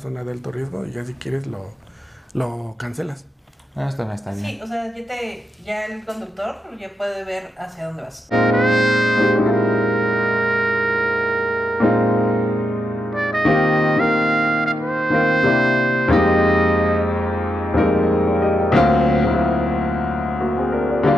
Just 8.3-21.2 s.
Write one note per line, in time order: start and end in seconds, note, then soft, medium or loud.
8.30 9.01 A#2 loud
8.30 9.01 G#3 medium
8.30 9.02 C4 medium
8.30 9.06 D#4 loud
8.30 9.03 F4 loud
8.30 8.49 A#4 loud
8.53 9.41 C5 loud
9.17 9.32 A#2 medium
9.17 9.33 G#3 medium
9.17 9.33 C4 medium
9.17 9.34 D#4 medium
9.21 9.35 G4 medium
9.35 10.43 A#2 medium
9.35 10.43 G#3 medium
9.35 10.44 C4 medium
9.35 10.44 D#4 medium
9.39 9.44 E4 medium
9.46 10.48 F4 medium
9.46 9.53 A4 medium
9.51 12.81 A#4 loud
11.80 12.90 A#2 medium
11.80 12.90 G#3 medium
11.80 12.91 C4 medium
11.80 12.91 D#4 medium
11.84 12.92 F4 medium
13.15 13.32 D5 medium
13.33 14.01 D#5 medium
13.45 13.87 D#3 loud
13.45 13.88 A#3 medium
13.45 13.88 C4 medium
13.45 13.89 F4 medium
13.49 13.89 G4 loud
13.96 14.91 D#3 medium
13.96 14.91 A#3 medium
13.96 14.92 C4 medium
13.96 14.92 F4 medium
13.96 14.65 F5 loud
14.01 14.93 A#4 medium
14.66 14.72 F5 medium
14.80 16.14 C5 loud
15.10 15.44 D#3 medium
15.10 15.42 A#3 medium
15.10 15.45 C4 medium
15.10 15.45 F4 medium
15.14 15.46 A#4 medium
15.43 15.99 C3 medium
15.43 15.99 A#3 medium
15.43 16.00 D4 medium
15.43 16.00 E4 medium
15.47 16.01 G4 medium
16.08 17.18 F2 loud
16.08 16.17 G3 medium
16.08 17.19 A#3 loud
16.08 17.19 C4 medium
16.08 17.20 D#4 medium
16.08 17.10 D#5 medium
16.13 17.22 G#3 medium
16.13 17.20 G4 loud
17.74 18.30 F2 medium
17.74 17.82 G3 medium
17.74 18.30 A#3 medium
17.74 18.31 C4 medium
17.74 18.31 D#4 medium
17.78 18.33 G#3 medium
17.78 18.10 A#4 loud
18.27 18.41 F4 soft
18.27 18.41 D5 soft
18.42 18.59 G4 medium
18.42 18.59 D#5 medium
18.59 18.91 A#4 medium
18.59 18.91 G5 medium
18.72 19.14 D2 loud
18.72 19.15 F#3 loud
18.72 19.15 A#3 loud
18.72 19.16 C4 loud
18.76 19.16 F4 loud
19.24 20.18 D2 medium
19.24 20.19 F#3 medium
19.24 20.19 A#3 medium
19.24 20.20 C4 medium
19.28 19.33 E4 medium
19.34 20.24 F4 medium
20.40 20.57 A#3 soft
20.40 20.57 F#4 medium
20.58 20.72 C4 medium
20.58 20.71 G#4 medium
20.72 20.90 D4 medium
20.72 20.90 A#4 medium
20.90 21.18 F#4 soft
20.90 21.18 D5 medium
21.03 21.18 D3 loud
21.03 21.18 G3 medium
21.03 21.18 A#3 medium
21.03 21.18 D4 medium
21.07 21.18 F4 loud